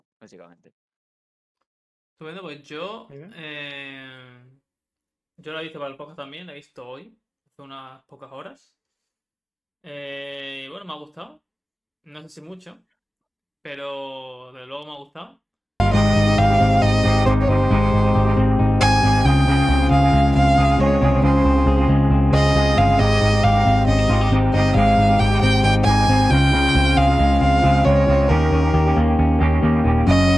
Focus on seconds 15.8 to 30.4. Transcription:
Already playing: clean electric guitar D#3 G3 A#3 D#4 F4, violin F5
15.92 picked electric bass G#1, clean electric guitar G#3 C4 D#4 G4, violin D#5
16.16 picked electric bass G#1, clean electric guitar D#4
16.25 clean electric guitar C4 D#4 G4
16.38 picked electric bass G#1, clean electric guitar G4, violin F5
16.48 clean electric guitar C4 D#4 G4
16.60 picked electric bass G#1, clean electric guitar C4
16.82 picked electric bass G#1, clean electric guitar D#4, violin D#5
17.04 picked electric bass G#1, clean electric guitar G#3 C4 D#4 G4
17.26 picked electric bass G#1, clean electric guitar G#3 C4 D#4 G4, violin C5
17.42 violin C#5
17.48 picked electric bass G1, clean electric guitar G#3 C4 D#4 G4, violin C5
17.70 picked electric bass G#1, clean electric guitar G#3 C4 D#4 G4
17.93 picked electric bass G#1, clean electric guitar D#4
18.02 clean electric guitar C4 D#4 G4
18.15 picked electric bass G#1, clean electric guitar G4
18.25 clean electric guitar C4 D#4 G4
18.37 picked electric bass G#1, clean electric guitar C4
18.59 picked electric bass G#1, clean electric guitar D#4
18.80 picked electric bass G#1, clean electric guitar G#3 C4 D#4 G4, violin G#5
19.03 picked electric bass G#1, clean electric guitar G#3 C4 D#4 G4
19.24 picked electric bass C#2, clean electric guitar C#3 G#3 C4 F4 G#4, violin G5
19.48 clean electric guitar C#3 G#3 C4 F4 G#4
19.69 picked electric bass C#2, clean electric guitar C4
19.80 clean electric guitar C4 F4 G#4
19.91 picked electric bass C#2, clean electric guitar G#4, violin F5
20.03 clean electric guitar C4 F4 G#4
20.13 picked electric bass C#2, clean electric guitar G#3
20.35 picked electric bass C#2, clean electric guitar C4, violin F5
20.58 picked electric bass C#2, clean electric guitar G#3 C4 F4 G#4
20.78 picked electric bass C#2, clean electric guitar G#3 C4 F4 G#4, violin C#5
21.01 picked electric bass C2, clean electric guitar G#3 C4 F4 G#4
21.22 picked electric bass C#2, clean electric guitar C#3 G#3 C4 F4 G#4, violin C5
21.45 picked electric bass C#2, clean electric guitar C4
21.55 clean electric guitar C4 F4 G#4
21.66 picked electric bass C#2, clean electric guitar G#4
21.76 clean electric guitar C4 F4 G#4
21.88 picked electric bass C#2, clean electric guitar G#3
22.10 picked electric bass C#2, clean electric guitar C4
22.31 picked electric bass C#2, clean electric guitar G#3 C4 F4 G#4, violin D#5
22.53 picked electric bass C#2, clean electric guitar G#3 C4 F4 G#4
22.76 picked electric bass G1, clean electric guitar G#3 C4 F4 G#4, violin F5
22.98 picked electric bass G#1, clean electric guitar G#3 C4 D#4 G4, violin D#5
23.21 picked electric bass G#1, clean electric guitar D#4
23.31 clean electric guitar C4 D#4 G4
23.43 picked electric bass G#1, clean electric guitar G4, violin F5
23.53 clean electric guitar C4 D#4 G4
23.65 picked electric bass G#1, clean electric guitar C4
23.87 picked electric bass G#1, clean electric guitar C#4, violin D#5
23.99 clean electric guitar D#4
24.08 picked electric bass G#1, clean electric guitar G#3 C4 D#4 F4 G4
24.21 clean electric guitar G4
24.30 picked electric bass G#1, clean electric guitar G#3 C4 D#4
24.34 clean electric guitar G4
24.54 picked electric bass G1, clean electric guitar G#3 C4 D#4 G4, violin D#5
24.75 picked electric bass G#1, clean electric guitar G#3 C4 D#4, violin F5
24.79 clean electric guitar G4
24.98 picked electric bass G#1, clean electric guitar D#4
25.08 clean electric guitar C4 D#4 G4
25.19 picked electric bass G#1, clean electric guitar G4, violin G5
25.31 clean electric guitar C4 D#4 G4
25.41 picked electric bass G#1, clean electric guitar C4, violin G5
25.64 picked electric bass G#1, clean electric guitar D#4, violin G5
25.85 picked electric bass G#1, clean electric guitar G#3 C4 D#4, violin G#5
25.89 clean electric guitar G4
26.08 picked electric bass G#1, clean electric guitar G#3 C4 D#4 G4
26.30 picked electric bass C#2, clean electric guitar C#3 F3 G#3 C4 F4, violin G5
26.51 clean electric guitar C#3 F3 G#3 C4 F4
26.75 picked electric bass C#2, clean electric guitar C4
26.84 clean electric guitar G#3 C4 F4
26.97 picked electric bass C#2, clean electric guitar G#4, violin F5
27.07 clean electric guitar G#3 C4 F4
27.19 picked electric bass C#2, clean electric guitar G#3
27.41 picked electric bass C#2, clean electric guitar C4, violin F5
27.62 picked electric bass C#2, clean electric guitar F3 G#3 C4 F4 G#4
27.84 picked electric bass C#2, clean electric guitar F3 G#3 C4 F4, violin C#5
28.07 picked electric bass C#2, clean electric guitar F3 G#3 C4 F4
28.28 picked electric bass D#2, clean electric guitar D#3 A#3 C#4 G4, violin A#4
28.52 picked electric bass D#2, clean electric guitar C#4
28.63 clean electric guitar A#3 C#4 G4
28.74 picked electric bass D#2, clean electric guitar G4
28.86 clean electric guitar A#3 C#4 G4
28.96 picked electric bass D#2, clean electric guitar A#3
29.19 picked electric bass D#2, clean electric guitar C#4
29.39 picked electric bass D#2, clean electric guitar D#3 A#3 C#4 G4
29.61 picked electric bass D#2, clean electric guitar D#3 A#3 C#4 G4
29.84 picked electric bass D#1, clean electric guitar D#3 A#3 C#4 G4
30.06 picked electric bass F#1, clean electric guitar F#2 C#3 F#3 A#3 C#4 F#4, violin D#5
30.28 clean electric guitar C#4

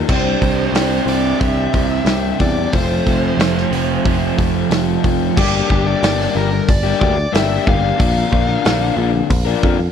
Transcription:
0.09 picked electric bass C2, overdriven electric guitar C3 G3 C4 D4 G4, lead electric guitar C5, kick, crash
0.42 picked electric bass C2, kick, open hi-hat
0.72 picked electric bass C2, overdriven electric guitar G3 C4 D4 G4, snare, open hi-hat
1.06 picked electric bass C2, lead electric guitar D5, open hi-hat
1.40 picked electric bass C2, overdriven electric guitar C3 G3 C4 D4 G4, lead electric guitar E5, kick, open hi-hat
1.74 picked electric bass C2, overdriven electric guitar C4 D4 G4, kick, open hi-hat
2.05 picked electric bass C2, overdriven electric guitar G3 C4 D4, snare, open hi-hat
2.10 overdriven electric guitar G4
2.40 picked electric bass E2, lead electric guitar D5, kick, open hi-hat
2.73 picked electric bass F1, overdriven electric guitar F2 C3 F3 A3 C4 F4, lead electric guitar C5, kick, open hi-hat
3.07 picked electric bass F1, kick, open hi-hat
3.37 picked electric bass F1, overdriven electric guitar F3 A3, snare, open hi-hat
3.42 overdriven electric guitar C4 F4
3.58 snare
3.71 picked electric bass F1, open hi-hat
4.05 picked electric bass F1, overdriven electric guitar F2 C3 F3 A3 C4, kick, open hi-hat
4.09 overdriven electric guitar F4
4.37 picked electric bass F1, overdriven electric guitar F3 A3 C4 F4, kick, open hi-hat
4.71 picked electric bass F1, overdriven electric guitar F3 A3 C4 F4, snare, open hi-hat
5.04 picked electric bass F1, kick, open hi-hat
5.36 picked electric bass G1, overdriven electric guitar G2 D3 G3 A#3 D4 G4, lead electric guitar G4, kick, crash
5.69 picked electric bass G1, overdriven electric guitar G3 A#3 D4 G4, kick
5.85 overdriven electric guitar G3 A#3 D4 G4, lead electric guitar D5
6.02 picked electric bass G1, overdriven electric guitar G2 D3 G3 A#3 D4 G4, snare, open hi-hat
6.21 snare
6.34 picked electric bass G1, overdriven electric guitar G3 A#3 D4 G4, lead electric guitar A#4
6.51 muted overdriven electric guitar stroke
6.69 picked electric bass G1, lead electric guitar D5, kick, open hi-hat
6.83 overdriven electric guitar G3 A#3 D4 G4
7.00 picked electric bass D2, lead electric guitar D5, kick
7.17 muted overdriven electric guitar stroke
7.32 picked electric bass G1, overdriven electric guitar G2 D3 G3 A#3 D4 G4, lead electric guitar E5, snare, open hi-hat
7.64 picked electric bass G1, overdriven electric guitar G3 A#3 D4 G4, kick
7.69 lead electric guitar F5
7.81 overdriven electric guitar G3 A#3 D4 G4
7.97 picked electric bass A#1, overdriven electric guitar A#2 D3 F3 A#3 D4 A#4, lead electric guitar F5, kick, open hi-hat
8.31 picked electric bass A#1, overdriven electric guitar F3 A#3 D4 A#4, kick
8.47 overdriven electric guitar F3 A#3 D4 A#4
8.63 picked electric bass A#1, overdriven electric guitar A#2 D3 F3 A#3 D4 A#4, snare, open hi-hat
8.95 picked electric bass A#1, overdriven electric guitar F3 A#3 D4 A#4
9.13 muted overdriven electric guitar stroke
9.30 picked electric bass A#1, kick, open hi-hat
9.45 overdriven electric guitar F3 A#3 D4 A#4
9.63 picked electric bass F2, kick
9.78 muted overdriven electric guitar stroke

